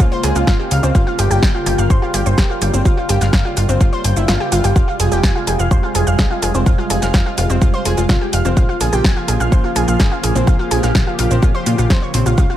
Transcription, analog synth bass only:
0.24 C#2
0.36 C#2
0.47 G#1
0.71 C#2
0.83 C#2
1.19 G1
1.31 G1
1.66 G1
1.78 G1
2.14 G1
2.26 G1
2.62 G1
2.74 G1
2.85 G1
3.09 G1
3.21 G1
3.57 G1
3.69 G1
3.81 G1
4.04 G1
4.17 G1
4.28 G1
4.52 G1
4.64 G1
5.00 F1
5.12 F1
5.23 F1
5.47 F1
5.59 F1
5.95 F1
6.07 F1
6.19 C2
6.43 F1
6.55 F1
6.90 F1
7.02 F1
7.14 F1
7.38 F1
7.50 F1
7.85 F1
7.97 F1
8.09 C2
8.33 F1
8.45 F1
8.81 A#1
8.93 A#1
9.04 A#1
9.28 A#1
9.40 A#1
9.52 A#1
9.76 A#1
9.88 A#1
10.24 A#1
10.36 A#1
10.47 A#1
10.71 A#1
10.83 A#1
11.19 A#1
11.31 A#1
11.43 A#2
11.66 A#2
11.78 A#1
11.90 F2
12.14 A#1
12.26 A#1
12.38 C#2

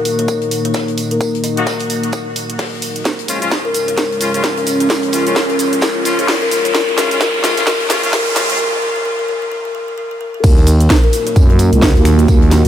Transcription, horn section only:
1.57 F#3 A#3 D#4 F#4
3.28 F3 G#3 C#4 F4
3.42 F3 G#3 C#4 F4
4.21 F3 G#3 C#4 F4
4.34 F3 G#3 C#4 F4
5.13 F3 G#3 C#4 F4
5.27 F3 G#3 C#4 F4
6.05 F3 G#3 C#4 F4
6.19 F3 G#3 C#4 F4
6.97 F3 G#3 C#4 F4
7.11 F3 G#3 C#4 F4
7.44 F3 G#3 C#4 F4
7.57 F3 G#3 C#4 F4
7.90 F3 G#3 C#4 F4
8.03 F3 G#3 C#4 F4
8.36 F3 G#3 C#4 F4
8.50 F3 G#3 C#4 F4

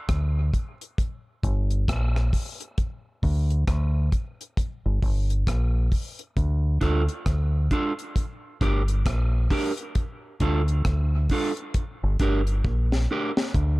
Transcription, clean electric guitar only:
6.81 D4 F4 A4
7.71 D4 F4 A4
8.61 D4 G4 A#4
9.51 D4 G4 A#4
10.41 D4 F4 A4
11.31 D4 F4 A4
12.20 D4 G4 A#4
13.11 D4 G4 A#4

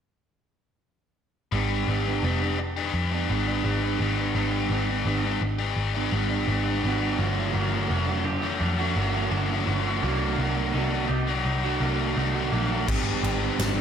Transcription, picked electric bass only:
1.52 G#1
1.88 G#1
2.23 F1
2.94 F2
3.29 G#1
3.64 G#1
4.00 G#1
4.35 G#1
4.70 G#1
5.06 G#1
5.41 G#1
5.76 G#1
6.12 G#1
6.48 G#1
6.84 G#1
7.19 G1
7.54 G1
7.90 F1
8.61 F2
8.96 G1
9.31 G1
9.67 G1
10.03 C2
10.38 C2
10.74 C2
11.09 C2
11.45 C2
11.80 C2
12.17 C2
12.52 A#1
12.88 G#1
13.23 G#1
13.59 G#1

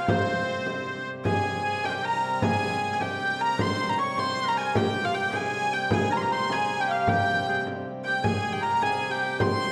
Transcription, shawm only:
0.07 C4
1.26 G#4
1.64 G#4
1.84 G4
1.90 F4 G4
2.02 A#4
2.21 A#4
2.41 G#4
3.00 G4
3.39 A#4
3.58 C5
3.97 C#5
4.17 C5
4.45 A#4
4.75 G4
5.01 F4 G4
5.11 G4
5.31 G#4
5.90 G#4
6.10 A#4
6.19 A#4
6.31 C5
6.50 G#4
6.80 G4
7.10 G4
7.49 G#4
8.06 G4
8.24 G#4
8.63 A#4
8.82 G#4
9.12 G4
9.39 C5

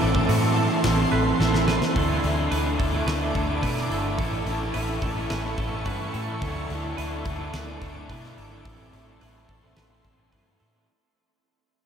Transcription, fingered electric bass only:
0.02 A1
0.29 A2
0.84 A1
1.12 A1
1.40 A1
1.96 D2
2.24 D2
2.51 D2
2.80 D2
3.06 D2
3.35 D2
3.63 B2
3.90 G1
4.19 A1
4.46 A1
4.75 A1
5.02 A1
5.31 A1
5.58 A1
5.86 G2
6.14 A2
6.42 D2
6.70 D2
6.98 D2
7.26 D2
7.54 D2
7.82 D2
8.10 B2
8.37 G#1
8.66 A1
8.93 A1
9.22 A1
9.50 A1
9.77 A1
10.05 A1
10.32 G2
10.61 A2

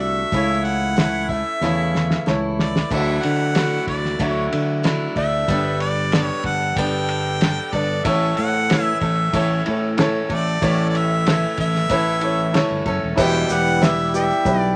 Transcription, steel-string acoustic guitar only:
Already playing: D3 A3 D4 F#4
0.32 C#3 E3 A3 C#4 E4
0.96 E3 A3 C#4 E4
1.30 A3 C#4 E4
1.62 C#3 E3 A3 C#4 E4
2.26 E3 A3 E4
2.90 D3 F#3 A3 D4 E4
3.55 F#3 A3 D4 E4
4.19 D3 F#3 A3 D4 E4
4.83 F#3 A3 D4 E4
5.16 A3 D4 E4
5.48 G3 B3 D4 A4
6.13 G3 B3 D4 A4
6.78 G3 B3 D4 A4
7.41 G3 B3 D4 A4
7.73 B3 D4 A4
8.05 A2 E3 A3 C#4 A4
8.69 E3 A3 C#4 A4
9.02 A3 C#4 A4
9.34 A2 E3 A3 C#4 A4
9.97 E3 A3 C#4 A4
10.30 A3 A4
10.62 A2 E3 A3 C#4 A4
11.27 E3 A3 C#4 A4
11.90 A2 E3 A3 C#4 A4
12.55 E3 A3 C#4 A4
12.86 A3 C#4 A4
13.19 E2 B2 E3 G3 B3 G4
13.50 E3 G3 B3 G4
13.82 E3 G3 B3 G4
14.14 E3 G3 B3 G4

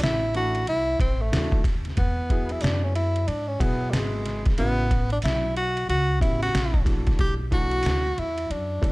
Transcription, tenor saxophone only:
0.04 E4
0.36 F#4
0.69 E4
1.01 C4
1.22 A3
1.98 B3
2.52 E4
2.62 D4
2.84 C#4
2.96 E4
3.28 D4
3.48 C#4
3.61 B3
3.90 G3 G#3
4.59 B3
5.13 D4
5.24 E4
5.57 F#4
5.90 F#4
6.22 E4
6.43 F#4
7.21 G4
7.53 F#4
8.19 E4
8.52 D4

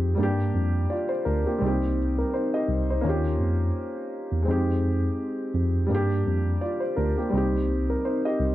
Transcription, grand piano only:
Already playing: G#3 C4 D#4 G4
0.15 G3 A#3
0.20 D4 G4
0.90 F4 D5
1.09 C5
1.25 D4 A#4
1.46 A#3 G4
1.58 G3 C4
1.64 D#4 G4
2.18 A#4
2.33 D#4 C5
2.54 G4 D#5
2.90 D#4 C5
3.01 A#3 C#4
3.07 F4 G4
4.43 G#3 C4
4.48 D#4 G4
5.87 G3 A#3
5.92 D4 G4
6.61 F4 D5
6.80 C5
6.96 D4 A#4
7.18 A#3 G4
7.29 G3 C4
7.35 D#4 G4
7.90 A#4
8.05 D#4 C5
8.25 G4 D#5

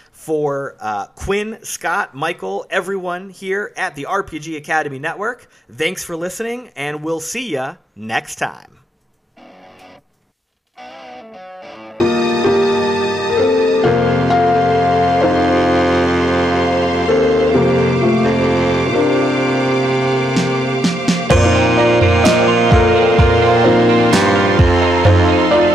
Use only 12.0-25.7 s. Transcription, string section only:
Already playing: G3 G4 D#5 D#6
12.00 A5
13.85 C5 F5 C6
17.55 D6
21.32 A#3 C5 F5 C6
24.60 D#4 A4

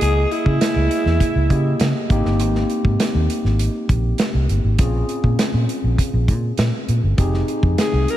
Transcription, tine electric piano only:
Already playing: A#3 E4 G#4 D#5
1.50 A#3 E4 G4 D#5
2.10 A#3 C4 D#4 G4
4.78 C4 C#4 F4 G#4
7.17 C4 D#4 G4 G#4

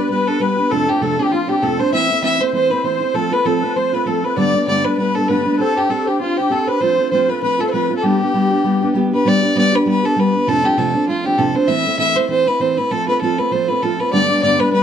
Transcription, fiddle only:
0.10 B4
0.28 A4
0.41 B4
0.71 A4
0.88 G4
1.02 A4
1.19 G4
1.32 F4
1.49 G4
1.62 A4
1.80 C5
1.94 E5
2.24 E5
2.41 C5
2.54 C5
2.70 B4
2.84 C5
3.15 A4
3.33 B4
3.46 A4
3.77 C5
3.94 B4
4.07 A4
4.24 B4
4.38 D5
4.68 D5
4.85 B4
4.98 B4
5.14 A4
5.28 B4
5.59 A4
5.77 G4
5.90 A4
6.07 G4
6.21 F4
6.37 G4
6.51 A4
6.68 B4
6.81 C5
7.11 C5
7.29 B4
7.43 B4
7.60 A4
7.67 C5
7.73 B4
7.98 A4
8.03 G4
9.14 B4
9.28 D5
9.58 D5
9.75 B4
9.89 B4
10.05 A4
10.19 B4
10.48 A4
10.65 G4
10.78 A4
11.09 F4
11.26 G4
11.38 A4
11.55 C5
11.68 E5
11.99 E5
12.16 C5
12.29 C5
12.47 B4
12.61 C5
12.78 B4
12.91 A4
13.09 B4
13.21 A4
13.38 B4
13.52 C5
13.68 B4
13.82 A4
14.00 B4
14.13 D5
14.43 D5
14.60 B4
14.73 B4

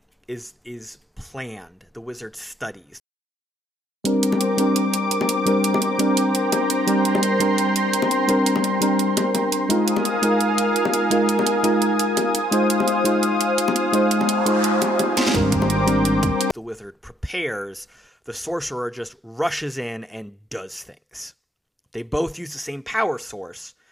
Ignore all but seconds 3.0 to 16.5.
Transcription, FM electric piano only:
4.04 G3 C4 D4 A#4
4.57 G3 C4 D4 A#4
5.45 G3 C4 D4 A#4
5.98 G3 C4 D4 A#4
6.87 G3 C4 D4 A#4
7.39 G3 C4 D4 A#4
8.28 G3 C4 D4 A#4
8.80 G3 C4 D4 A#4
9.69 G#3 D#4 F4 A#4
10.22 G#3 D#4 F4 A#4
11.10 G#3 D#4 F4 A#4
11.63 G#3 D#4 F4 A#4
12.51 G#3 D#4 F4 C5
13.04 G#3 D#4 F4 C5
13.92 G#3 D#4 F4 C5
14.45 G#3 D#4 F4 C5
15.33 G3 C4 D4 A#4
15.86 G3 C4 D4 A#4

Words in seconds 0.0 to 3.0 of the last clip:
is is planned. The wizard studies.